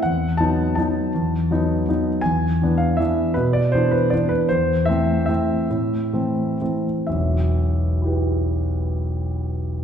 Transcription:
<<
  \new Staff \with { instrumentName = "Grand piano" } { \time 3/4 \key e \minor \tempo 4 = 155 << { fis''4 a''4 a''4~ | a''2~ a''8 r8 | gis''4. f''8 e''4 | b'8 d''8 c''8 b'8 d''8 b'8 |
c''4 e''4 e''4~ | e''2~ e''8 r8 | e''2.~ | e''2. | } \\ { r2. | r2. | r2. | r2. |
r2. | r2. | r2 <e' g' b'>4~ | <e' g' b'>2. | } >> }
  \new Staff \with { instrumentName = "Grand piano" } { \time 3/4 \key e \minor e,4 <fis b dis'>4 <fis b dis'>4 | e,4 <fis b dis'>4 <fis b dis'>4 | e,4 <e b d'>4 <e b d'>4 | b,4 <e b d'>4 <e b d'>4 |
e,4 <e a c'>4 <e a c'>4 | a,4 <e a c'>4 <e a c'>4 | <e,, b,,>2.~ | <e,, b,,>2. | }
>>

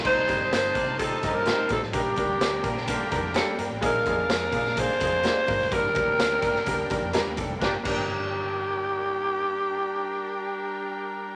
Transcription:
<<
  \new Staff \with { instrumentName = "Alto saxophone" } { \time 4/4 \key g \minor \tempo 4 = 127 c''4 c''4 a'8. bes'8. a'8 | g'2 r2 | bes'4 bes'4 c''2 | bes'2. r4 |
g'16 r16 g'2.~ g'8~ | g'1 | }
  \new Staff \with { instrumentName = "Violin section" } { \time 4/4 \key g \minor <ees' c'' a''>1 | <d' bes' g''>1 | <d' bes' f''>1 | <d' bes' g''>1 |
<d' bes' g''>8 <d' bes' g''>2.~ <d' bes' g''>8~ | <d' bes' g''>1 | }
  \new Staff \with { instrumentName = "Horn section" } { \time 4/4 \key g \minor <g ees' c''>8. <c' g' ees''>8. <d' bes' d''>8 <g ees' c''>8 <bes g' bes'>8 <g ees' c''>8. r16 | <g d' bes'>8 <g d' bes'>4 r8 <d bes g'>4. r8 | r1 | r1 |
<g d' bes'>16 r16 <g d' bes'>2.~ <g d' bes'>8~ | <g d' bes'>1 | }
  \new Staff \with { instrumentName = "Upright piano" } { \time 4/4 \key g \minor <g c' ees' g' c''>8 <g c' ees' g' c''>8 <g c' ees' g' c''>8 <g c' ees' g' c''>8 <g c' ees' g' c''>8 <g c' ees' g' ees''>8 <g c' ees' g' c''>8 <g c' ees' g' c''>8 | <g bes d' g' bes'>8 <g bes d' g' bes'>8 <g bes d' g' bes'>8 <g bes d' g' bes'>8 <g bes d' g' bes'>8 <g bes d' g' bes'>8 <g bes d' g' a'>8 <g bes d' g' bes'>8 | <aes bes d' f' aes'>8 <aes bes d' f' aes'>8 <aes bes d' f' aes'>8 <aes bes d' f' aes'>8 <aes bes d' f' aes'>8 <aes bes d' f' aes'>8 <aes bes d' f' g'>8 <aes bes d' f' bes'>8 | <g bes d' g' bes'>8 <g bes d' g' bes'>8 <g bes d' g' bes'>8 <g bes d' g' bes'>8 <g bes d' g' bes'>8 <g bes d' g' bes'>8 <g bes d' g' bes'>8 <g bes d' g' a'>8 |
<bes d' g' bes'>8 <bes d' g' bes'>2.~ <bes d' g' bes'>8~ | <bes d' g' bes'>1 | }
  \new Staff \with { instrumentName = "Fingered electric bass" } { \clef bass \time 4/4 \key g \minor c,8 g,,8 g,,8 c4 g,8. r16 bes,16 a,,16 | bes,,8 d,8 d,8 bes,4 f,8. r16 g,16 a,,16 | bes,,8 f,8 f,8 bes,4 f,8. r16 aes,16 f,,16 | g,,8 d,8 d,8 g,8 d,8 r16 f,8 ees,16 f,,8 |
g,,16 r16 g,,2.~ g,,8~ | g,,1 | }
  \new DrumStaff \with { instrumentName = "Drums" } \drummode { \time 4/4 <cymc bd>8 <hh bd>8 <hh sn>8 <hh bd>8 <hh bd>8 <hh bd>8 <hh sn>8 <hh bd>16 sn16 | <hh bd>8 <hh bd>8 <hh sn>8 <hh bd>16 sn16 <hh bd>8 <hh bd>8 <hh sn>8 hh8 | <hh bd>8 <hh bd>8 <hh sn>8 <hh bd>16 sn16 <hh bd>8 <hh bd>8 <hh sn>8 <hho bd>16 sn16 | <hh bd>8 <hh bd>8 <hh sn>8 <hh bd>16 sn16 <hh bd>8 <hh bd>8 <hh sn>8 <hh bd>8 |
<bd sn>8 <cymc bd>8 r4 r4 r4 | r4 r4 r4 r4 | }
>>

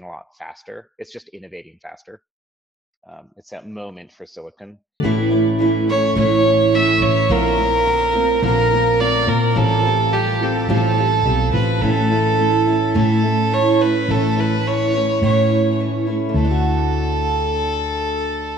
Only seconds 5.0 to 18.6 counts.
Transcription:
<<
  \new Staff \with { instrumentName = "Fiddle" } { \time 4/4 \key a \mixolydian \tempo 4 = 106 r4. cis''8 cis''4 e''8 cis''8 | bes'2 bes'4 d''8 bes'8 | a'4 g'8 a'8 a'4. b'8 | a'2 a'4 cis''8 b'8 |
a'8 b'8 cis''4 cis''4 r4 | a'1 | }
  \new Staff \with { instrumentName = "Steel-string acoustic guitar" } { \time 4/4 \key a \mixolydian <a, e a cis' e'>8 <a cis' e'>8 <e a cis' e'>8 <a cis' e'>8 <a, e a cis' e'>8 <a cis' e'>8 <e a cis' e'>8 <a cis' e'>8 | <bes, d bes c' f'>8 <bes c' f'>8 <d bes c' f'>8 <bes c' f'>8 <bes, d bes c' f'>8 <bes c' f'>8 <d bes c' f'>8 <bes c' f'>8 | <a, f g c' f'>8 <g c' f'>8 <f g c' f'>8 <g c' f'>8 <a, f g c' f'>8 <g c' f'>8 <f g c' f'>8 <g c' f'>8 | <a, e a cis' e'>8 <a cis' e'>8 <e a cis' e'>8 <a cis' e'>8 <a, e a cis' e'>8 <a cis' e'>8 <e a cis' e'>8 <a cis' e'>8 |
<a, e a cis' e'>8 <a cis' e'>8 <e a cis' e'>8 <a cis' e'>8 <a, e a cis' e'>8 <a cis' e'>8 <e a cis' e'>8 <a cis' e'>8 | <d a d' fis'>1 | }
  \new Staff \with { instrumentName = "Fingered electric bass" } { \clef bass \time 4/4 \key a \mixolydian a,,2 a,,4. a,,8 | bes,,2 bes,,4. bes,8 | a,,2 a,,4 b,,8 a,,8 | a,,2 a,2 |
a,,2 a,2 | d,1 | }
>>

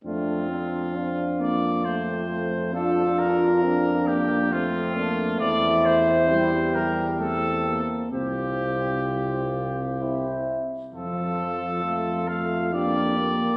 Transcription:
<<
  \new Staff \with { instrumentName = "Trumpet" } { \time 3/4 \key bes \lydian \tempo 4 = 67 f'4. d''8 c''4 | a'8 bes'4 g'8 f'4 | d''8 c''4 bes'8 a'8 r8 | g'2~ g'8 r8 |
a'4. f''8 d''4 | }
  \new Staff \with { instrumentName = "Flugelhorn" } { \time 3/4 \key bes \lydian c'4 f'2 | d'4 bes4 c'8 d'8 | e'4 g'4. r8 | f'2 e'8 r8 |
f'4 f'4 g'4 | }
  \new Staff \with { instrumentName = "Trombone" } { \time 3/4 \key bes \lydian d'8 c'8 d'4 c'4 | f'4 d'4 c'8 bes8 | c'4 e'8 r8 c'4 | c'2~ c'8 r8 |
r4 f'4 d'8 bes8 | }
  \new Staff \with { instrumentName = "French horn" } { \time 3/4 \key bes \lydian a8 d'8 c'8 bes8 a8 a8 | d'4 c'8 bes8 a4~ | a4 g8 g8 a8 bes8 | c'4. r8 c'8 r8 |
f4 a8 a8 bes4 | }
  \new Staff \with { instrumentName = "Tuba" } { \clef bass \time 3/4 \key bes \lydian f,2.~ | f,2. | e,2~ e,8 r8 | c,2~ c,8 r8 |
f,2. | }
>>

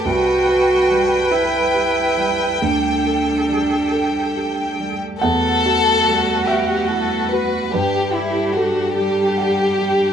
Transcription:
<<
  \new Staff \with { instrumentName = "String section" } { \time 6/8 \key e \minor \tempo 4. = 48 << { <a' b'>2. | <g' a'>2. | <b' fis''>2. | <d' a'>2. | } \\ { g2.~ | g2. | g2.~ | g2. | } >> }
  \new Staff \with { instrumentName = "Felt piano" } { \time 6/8 \key e \minor << { r2. | r2. | fis''4. e''4. | b'2~ b'8 r8 | } \\ { c,8 b'8 g8 b'8 g'8 g8 | d,8 a'8 g8 a'8 g'8 g8 | e,8 fis'8 g8 fis''8 e'8 fis'8 | g,8 g'8 a'8 g'8 fis''8 g'8 | } >> }
  \new Staff \with { instrumentName = "Viola" } { \time 6/8 \key e \minor b'2. | a'2~ a'8. r16 | fis'2. | g'4. g'4. | }
  \new Staff \with { instrumentName = "Violin section" } { \time 6/8 \key e \minor g''2.~ | g''2~ g''8. r16 | a'4. g'8 a'8 b'8 | g'8 e'8 fis'8 g'4. | }
  \new Staff \with { instrumentName = "Cello" } { \time 6/8 \key e \minor fis'4. e'4. | d'2~ d'8 r8 | a2. | g4. g4. | }
>>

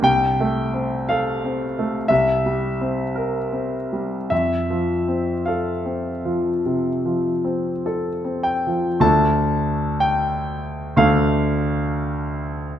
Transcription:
<<
  \new Staff \with { instrumentName = "Grand piano" } { \time 4/4 \key f \major \tempo 4 = 58 g''4 f''4 e''2 | e''4 f''2 r8 g''8 | \key d \minor a''4 g''4 f''2 | }
  \new Staff \with { instrumentName = "Grand piano" } { \time 4/4 \key f \major \tuplet 3/2 { c,8 a8 c'8 a'8 c'8 a8 c,8 g8 c'8 bes'8 c'8 g8 } | \tuplet 3/2 { f,8 f8 c'8 a'8 c'8 f8 c8 f8 c'8 a'8 c'8 f8 } | \key d \minor <d, a d' a'>2 <d, a d' a'>2 | }
>>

